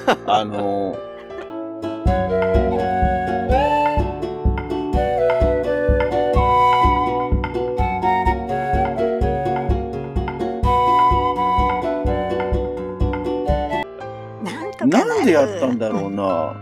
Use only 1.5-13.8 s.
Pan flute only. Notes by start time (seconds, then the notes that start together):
2.07 C#5
2.28 A#4
2.70 F#5
2.76 C#5
3.48 D5
4.95 D5
5.18 B4
5.65 B4
6.11 D5
6.35 F#5
7.77 F#5
8.01 F#5
8.25 F#5
8.48 C#5
8.97 A#4
9.22 C#5
10.65 F#5
11.37 F#5
11.83 B4
12.07 D5
13.46 D5
13.69 E5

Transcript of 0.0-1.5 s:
あの